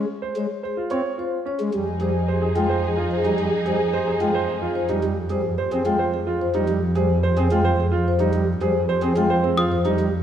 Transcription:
0.22 0.40 C5 medium
0.36 0.46 G#3 medium
0.36 0.54 C#5 medium
0.63 0.82 G#4 medium
0.63 0.81 C5 medium
0.77 0.95 F4 medium
0.91 1.01 C4 medium
0.91 1.09 C#5 medium
1.18 1.36 F4 medium
1.18 1.37 C5 medium
1.46 1.64 C#4 medium
1.46 1.64 C#5 medium
1.60 1.70 G#3 medium
1.73 10.22 F2 medium
1.73 1.84 G3 medium
1.73 4.86 D#4 medium
1.73 4.86 G#4 medium
1.73 1.94 G#4 soft
2.01 2.11 G3 medium
2.01 2.19 G#4 soft
2.01 2.22 G#4 soft
2.01 2.19 C5 medium
2.28 2.46 G4 soft
2.28 2.51 G#4 soft
2.28 2.46 C5 medium
2.42 2.60 G#4 medium
2.56 2.67 G#3 medium
2.56 2.74 F4 medium
2.56 2.79 G#4 medium
2.56 2.74 G5 medium
2.69 2.88 C5 medium
2.84 3.02 G#4 medium
2.84 3.08 G#4 medium
2.96 3.15 F4 medium
3.11 3.29 C5 medium
3.16 3.37 G#4 medium
3.24 3.35 G3 medium
3.24 3.42 D#4 soft
3.39 3.49 G3 medium
3.45 3.65 G#4 medium
3.65 3.77 G3 medium
3.65 3.84 G#4 medium
3.65 3.84 C5 medium
3.75 3.95 G#4 medium
3.93 4.11 G4 medium
3.93 4.11 C5 medium
4.03 4.23 G#4 medium
4.07 4.25 G#4 medium
4.20 4.31 G#3 medium
4.20 4.39 F4 medium
4.20 4.39 G5 medium
4.32 4.53 G#4 soft
4.32 4.53 C5 medium
4.49 4.67 G#4 medium
4.62 4.80 F4 medium
4.62 4.82 G#4 soft
4.75 4.94 C5 medium
4.89 5.00 G3 medium
4.89 5.08 D#4 soft
5.03 5.14 G3 medium
5.30 5.41 G3 medium
5.30 5.49 G#4 medium
5.30 5.49 C5 medium
5.58 5.76 G4 medium
5.58 5.76 C5 medium
5.72 5.83 C4 medium
5.72 5.90 G#4 medium
5.86 5.96 G#3 medium
5.86 6.04 F4 medium
5.86 6.04 G5 medium
5.99 6.18 C5 medium
6.14 6.32 G#4 medium
6.27 6.45 F4 medium
6.41 6.59 C5 medium
6.55 6.65 G3 medium
6.55 6.73 D#4 medium
6.68 6.79 G3 medium
6.95 7.07 G3 medium
6.95 7.14 G#4 medium
6.95 7.14 C5 medium
7.23 7.42 G4 medium
7.23 7.42 C5 medium
7.37 7.48 C4 medium
7.37 7.55 G#4 medium
7.51 7.62 G#3 medium
7.51 7.69 F4 medium
7.51 7.70 G5 medium
7.65 7.83 C5 medium
7.80 7.97 G#4 medium
7.92 8.10 F4 medium
8.08 8.25 C5 medium
8.20 8.30 G3 medium
8.20 8.38 D#4 medium
8.34 8.44 G3 medium
8.61 8.72 G3 medium
8.61 8.79 G#4 medium
8.61 8.79 C5 medium
8.89 9.07 G4 medium
8.89 9.07 C5 medium
9.02 9.13 C4 medium
9.02 9.20 G#4 medium
9.16 9.27 G#3 medium
9.16 9.34 F4 medium
9.16 9.35 G5 medium
9.30 9.48 C5 medium
9.43 9.62 C4 medium
9.43 9.62 G#4 medium
9.57 9.76 F4 medium
9.57 9.76 D#6 medium
9.72 9.89 C5 medium
9.85 9.96 G3 medium
9.85 10.03 D#4 medium
9.99 10.09 G3 medium

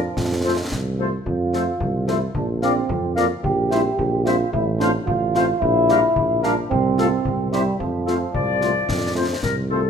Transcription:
0.00 0.94 F3 medium
0.17 0.62 F2 soft
0.17 concert bass drum medium
0.17 snare soft
0.44 0.54 F3 soft
0.44 0.54 A3 soft
0.44 0.54 F4 soft
0.44 0.55 A4 soft
0.44 0.54 C5 soft
0.44 0.55 C5 soft
0.71 1.17 C2 soft
0.71 concert bass drum medium
0.71 snare soft
0.99 1.09 F3 soft
0.99 1.09 A3 soft
0.99 1.08 F4 soft
0.99 1.09 A4 soft
0.99 1.09 C5 soft
1.26 1.71 F2 soft
1.26 2.04 F4 medium
1.26 concert bass drum medium
1.53 1.63 F3 soft
1.53 1.63 A3 soft
1.53 1.63 F4 soft
1.53 1.63 A4 soft
1.53 1.63 C5 soft
1.53 1.64 C5 soft
1.53 snare soft
1.80 2.25 C2 soft
1.80 concert bass drum medium
2.07 2.17 F3 soft
2.07 2.17 A3 soft
2.07 2.20 E4 medium
2.07 2.17 F4 soft
2.07 2.17 A4 soft
2.07 2.17 C5 soft
2.07 2.18 C5 soft
2.07 snare soft
2.35 2.80 A#1 soft
2.35 2.47 D4 medium
2.35 concert bass drum medium
2.62 2.72 F3 soft
2.62 2.72 A#3 soft
2.62 3.13 C4 medium
2.62 2.72 F4 soft
2.62 2.71 A#4 soft
2.62 2.72 D5 soft
2.62 2.72 F5 soft
2.62 snare soft
2.89 3.30 F2 soft
2.89 concert bass drum medium
3.15 3.26 F3 soft
3.15 3.26 A#3 soft
3.15 3.29 A#3 medium
3.15 3.26 F4 soft
3.15 3.26 A#4 soft
3.15 3.27 D5 soft
3.15 3.25 F5 soft
3.15 snare soft
3.43 3.89 A#1 medium
3.43 4.26 G4 medium
3.43 concert bass drum medium
3.70 3.81 G3 soft
3.70 3.81 C4 soft
3.70 3.81 E4 soft
3.70 3.80 C5 soft
3.70 3.81 C5 soft
3.70 3.81 E5 soft
3.70 snare soft
3.98 4.43 A#1 soft
3.98 concert bass drum medium
4.25 4.35 G3 soft
4.25 4.35 C4 soft
4.25 4.35 E4 soft
4.25 4.52 F4 medium
4.25 4.35 C5 soft
4.25 4.35 E5 soft
4.25 snare soft
4.53 4.98 A1 medium
4.53 4.65 E4 medium
4.53 concert bass drum medium
4.79 4.89 A3 soft
4.79 4.89 C4 soft
4.79 4.92 D4 medium
4.79 4.90 F4 soft
4.79 4.89 C5 soft
4.79 4.91 C5 medium
4.79 4.91 F5 medium
4.79 snare soft
5.06 5.52 A1 medium
5.06 5.62 F4 medium
5.06 concert bass drum medium
5.34 5.44 A3 soft
5.34 5.44 C4 soft
5.34 5.45 F4 medium
5.34 5.44 C5 soft
5.34 5.46 C5 medium
5.34 5.46 F5 soft
5.34 snare soft
5.60 6.07 A#1 medium
5.60 6.43 E4 medium
5.60 concert bass drum medium
5.89 5.98 G3 soft
5.89 5.99 D4 soft
5.89 5.99 F4 soft
5.89 5.99 G4 medium
5.89 5.99 A#4 soft
5.89 5.99 F5 medium
5.89 snare soft
6.16 6.61 A#1 medium
6.16 concert bass drum medium
6.43 6.53 G3 soft
6.43 6.53 D4 soft
6.43 6.56 D4 medium
6.43 6.53 F4 soft
6.43 6.53 G4 soft
6.43 6.53 A#4 soft
6.43 6.53 F5 soft
6.43 snare soft
6.70 7.16 C2 medium
6.70 7.48 C4 medium
6.70 concert bass drum medium
6.98 7.08 A3 soft
6.98 7.08 C4 soft
6.98 7.08 F4 soft
6.98 7.08 A4 soft
6.98 7.08 F5 soft
6.98 snare soft
7.25 7.71 C2 medium
7.25 concert bass drum medium
7.51 7.77 G3 medium
7.51 7.62 G3 soft
7.51 7.62 C4 soft
7.51 7.62 E4 soft
7.51 7.61 G4 soft
7.51 7.62 C5 soft
7.51 7.62 E5 soft
7.51 snare soft
7.79 8.25 F2 soft
7.79 9.39 F3 medium
7.79 concert bass drum medium
8.06 8.17 A3 soft
8.06 8.17 C4 soft
8.06 8.17 F4 soft
8.06 8.16 A4 soft
8.06 8.17 C5 soft
8.06 8.16 F5 soft
8.06 snare soft
8.33 8.80 C2 soft
8.33 9.11 D5 medium
8.33 concert bass drum medium
8.61 8.72 A3 soft
8.61 8.71 C4 soft
8.61 8.71 F4 soft
8.61 8.71 C5 soft
8.61 snare soft
8.89 9.34 F2 soft
8.89 concert bass drum medium
8.89 snare soft
9.15 9.25 A3 soft
9.15 9.25 C4 soft
9.15 9.25 F4 soft
9.15 9.43 C5 soft
9.15 9.25 C5 soft
9.43 9.88 C2 soft
9.43 9.55 A#4 soft
9.43 concert bass drum medium
9.43 snare soft
9.70 9.80 A3 soft
9.70 9.80 C4 soft
9.70 9.80 F4 soft
9.70 9.89 A4 soft
9.70 9.80 C5 soft

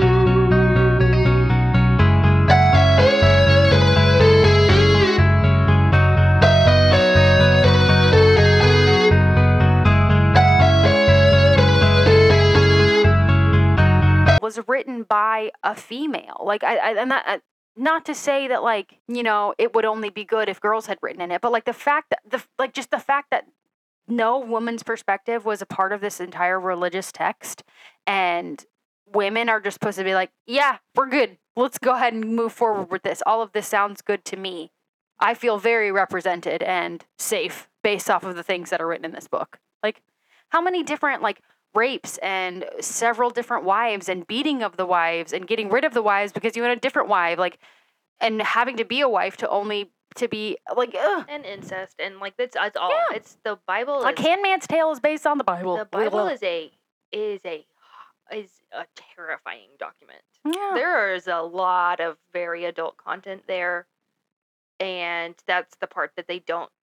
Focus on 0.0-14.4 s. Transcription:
0.00 0.22 B1 loud
0.00 1.49 F#3 medium
0.00 0.26 C#4 medium
0.00 0.50 D#4 medium
0.00 1.45 F#4 medium
0.26 0.47 B1 medium
0.26 0.76 C#4 medium
0.51 0.71 B1 medium
0.51 1.00 D#4 medium
0.75 0.96 B1 loud
0.75 1.01 C#4 medium
1.00 1.20 B1 loud
1.00 1.13 C#4 medium
1.13 2.00 D#4 medium
1.25 1.45 B1 loud
1.25 1.74 C#4 medium
1.50 1.70 B1 medium
1.50 1.99 F#3 medium
1.74 1.95 B1 medium
1.74 2.72 C#4 medium
1.99 2.19 F#1 medium
1.99 2.23 G#3 medium
1.99 2.47 E4 medium
2.23 2.44 F#1 medium
2.23 2.96 G#3 medium
2.48 2.68 F#1 loud
2.48 3.21 E4 medium
2.48 2.75 F#5 loud
2.73 3.03 F#1 loud
2.73 3.46 C#4 medium
2.73 2.99 E5 medium
2.98 3.71 G#3 medium
2.98 3.74 C#5 loud
3.22 3.42 F#1 loud
3.22 3.95 E4 medium
3.47 3.67 F#1 loud
3.47 4.68 C#4 medium
3.71 3.91 F#1 loud
3.71 3.95 G#3 medium
3.71 4.20 B4 loud
3.96 4.16 F#1 loud
3.96 4.19 G#3 medium
3.96 4.44 E4 medium
4.20 4.40 F#1 loud
4.20 4.93 G#3 medium
4.20 4.44 A4 medium
4.44 4.64 F#1 loud
4.44 5.17 E4 medium
4.44 4.68 G#4 medium
4.69 5.00 F#1 loud
4.69 5.43 C#4 medium
4.69 5.15 G#4 medium
4.94 5.67 G#3 medium
5.18 5.39 F#1 loud
5.18 5.92 E4 medium
5.43 5.63 F#1 loud
5.43 5.97 C#4 medium
5.67 5.88 F#1 loud
5.67 5.92 G#3 medium
5.92 6.12 F#1 loud
5.92 6.16 F#3 medium
5.92 6.40 D#4 medium
6.17 6.37 F#1 medium
6.17 6.90 F#3 medium
6.41 6.61 F#1 loud
6.41 7.15 D#4 medium
6.41 6.67 E5 loud
6.66 6.96 F#1 loud
6.66 7.39 B3 medium
6.66 6.92 D#5 loud
6.91 7.64 F#3 medium
6.91 7.61 C#5 loud
7.15 7.35 F#1 loud
7.15 7.88 D#4 medium
7.39 7.60 F#1 loud
7.39 8.62 B3 medium
7.64 7.84 F#1 medium
7.64 7.88 F#3 medium
7.64 8.12 B4 loud
7.89 8.09 F#1 loud
7.89 8.12 F#3 medium
7.89 8.37 D#4 medium
8.13 8.33 F#1 loud
8.13 8.86 F#3 medium
8.13 8.36 A4 medium
8.37 8.58 F#1 medium
8.37 9.10 D#4 medium
8.37 8.60 G#4 medium
8.61 8.93 F#1 medium
8.61 9.35 B3 medium
8.61 9.07 G#4 medium
8.87 9.59 F#3 medium
9.11 9.31 F#1 loud
9.11 9.85 D#4 medium
9.35 9.56 F#1 loud
9.35 9.90 B3 medium
9.60 9.80 F#1 loud
9.60 9.85 F#3 medium
9.85 10.05 F#1 loud
9.85 10.09 G#3 medium
9.85 10.34 E4 medium
10.09 10.30 F#1 loud
10.09 10.82 G#3 medium
10.34 10.54 F#1 loud
10.34 11.07 E4 medium
10.34 10.58 F#5 loud
10.59 10.89 F#1 loud
10.59 11.32 C#4 medium
10.59 10.85 E5 medium
10.83 11.56 G#3 medium
10.83 11.54 C#5 loud
11.08 11.28 F#1 loud
11.08 11.81 E4 medium
11.32 11.52 F#1 loud
11.32 12.54 C#4 medium
11.57 11.77 F#1 medium
11.57 11.81 G#3 medium
11.57 12.07 B4 loud
11.82 12.02 F#1 loud
11.82 12.05 G#3 medium
11.82 12.29 E4 medium
12.06 12.26 F#1 loud
12.06 12.78 G#3 medium
12.06 12.30 A4 medium
12.30 12.50 F#1 loud
12.30 13.03 E4 medium
12.30 12.54 G#4 medium
12.55 12.85 F#1 loud
12.55 13.27 C#4 medium
12.55 13.01 G#4 medium
12.80 13.52 G#3 medium
13.04 13.25 F#1 loud
13.04 13.78 E4 medium
13.28 13.49 F#1 loud
13.28 13.83 C#4 medium
13.52 13.73 F#1 loud
13.52 13.77 G#3 medium
13.78 13.98 F#1 loud
13.78 14.01 F#3 medium
13.78 14.25 D#4 medium
14.02 14.22 F#1 loud
14.02 14.38 F#3 medium
14.26 14.38 F#1 loud
14.26 14.38 D#4 medium
14.26 14.38 E5 loud

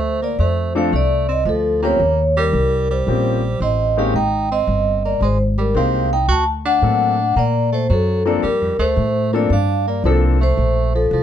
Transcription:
0.00 0.37 D2 medium
0.00 0.19 A3 medium
0.00 0.23 C5 medium
0.22 0.38 A#3 medium
0.22 0.41 D5 medium
0.39 0.91 F2 medium
0.39 0.73 A3 medium
0.39 0.74 C5 medium
0.75 0.91 F3 medium
0.75 0.91 A3 medium
0.75 0.91 C4 medium
0.75 0.91 D4 medium
0.75 0.91 A4 medium
0.75 0.94 F5 medium
0.92 1.44 C2 medium
0.92 1.26 A3 medium
0.92 1.31 D5 medium
1.28 1.45 C4 medium
1.28 1.48 D#5 medium
1.45 1.98 D2 medium
1.45 1.79 F3 medium
1.45 1.85 A4 medium
1.83 1.98 F3 medium
1.83 2.22 A#3 medium
1.83 1.98 A#3 medium
1.83 1.99 C4 medium
1.83 1.99 C#4 medium
1.83 1.99 G4 medium
1.83 2.33 C#5 medium
2.00 2.52 D#2 medium
2.37 2.86 G3 medium
2.37 2.87 A#4 medium
2.53 3.05 C2 medium
2.91 3.57 G3 medium
2.91 3.64 C5 medium
3.07 3.59 A#1 medium
3.07 3.40 F3 medium
3.07 3.40 A#3 medium
3.07 3.40 C4 medium
3.07 3.40 C#4 medium
3.07 3.40 G4 medium
3.60 4.13 A1 medium
3.60 3.95 C4 medium
3.60 3.99 D#5 medium
3.97 4.13 G#3 medium
3.97 4.13 A#3 medium
3.97 4.13 C4 medium
3.97 4.14 C#4 medium
3.97 4.13 D#4 medium
3.97 4.13 G4 medium
3.97 4.14 F5 medium
4.14 4.66 G#1 medium
4.14 4.48 D#4 medium
4.14 4.49 G5 medium
4.51 5.01 C4 medium
4.51 5.06 D#5 medium
4.67 5.20 G1 medium
5.05 5.21 A#3 medium
5.05 5.21 D5 medium
5.21 5.73 G#1 medium
5.21 5.38 G#3 medium
5.21 5.40 C5 medium
5.58 5.74 G3 medium
5.58 5.77 A#4 medium
5.75 6.27 C2 medium
5.75 6.07 G#3 medium
5.75 6.08 A#3 medium
5.75 6.08 C4 medium
5.75 6.09 C4 medium
5.75 6.08 D#4 medium
5.75 6.08 G4 medium
5.75 6.13 F5 medium
6.13 6.28 D#4 medium
6.13 6.29 G5 loud
6.28 6.80 D2 medium
6.28 6.45 F#4 medium
6.28 6.47 A5 loud
6.65 7.32 D4 medium
6.65 7.39 F#5 medium
6.82 7.34 A2 medium
6.82 7.15 F#3 medium
6.82 7.15 A#3 medium
6.82 7.15 C4 soft
6.82 7.15 D4 soft
6.82 7.15 A4 medium
7.36 7.88 A#2 medium
7.36 7.70 A#3 medium
7.36 7.71 D5 medium
7.72 7.89 A3 medium
7.72 7.91 C5 medium
7.90 8.42 F#2 medium
7.90 8.23 F#3 medium
7.90 8.28 A4 medium
8.25 8.41 F3 medium
8.25 8.42 A#3 medium
8.25 8.41 A#3 medium
8.25 8.42 C4 medium
8.25 8.42 D4 medium
8.25 8.42 A4 medium
8.25 8.43 D5 medium
8.43 8.61 G2 medium
8.43 8.76 G3 medium
8.43 8.81 A#4 medium
8.61 8.78 F2 medium
8.78 8.95 D2 medium
8.78 9.29 A3 medium
8.78 9.30 C5 medium
8.97 9.49 A2 medium
9.33 9.49 F3 medium
9.33 9.49 A#3 medium
9.33 9.49 C4 medium
9.33 9.49 D4 medium
9.33 9.49 A4 medium
9.33 9.52 D5 medium
9.50 10.02 G2 medium
9.50 9.85 D4 medium
9.50 9.85 F5 medium
9.87 10.03 A#3 medium
9.87 10.06 D5 medium
10.04 10.56 C2 medium
10.04 10.21 F3 medium
10.04 10.37 F3 medium
10.04 10.37 A#3 medium
10.04 10.37 C4 medium
10.04 10.37 D4 medium
10.04 10.37 A4 medium
10.04 10.22 A4 medium
10.41 10.90 A3 medium
10.41 10.97 C5 loud
10.57 11.10 A#1 medium
10.95 11.11 F3 medium
10.95 11.11 A4 medium
11.11 11.23 C2 medium
11.11 11.23 F3 medium
11.11 11.23 A4 medium

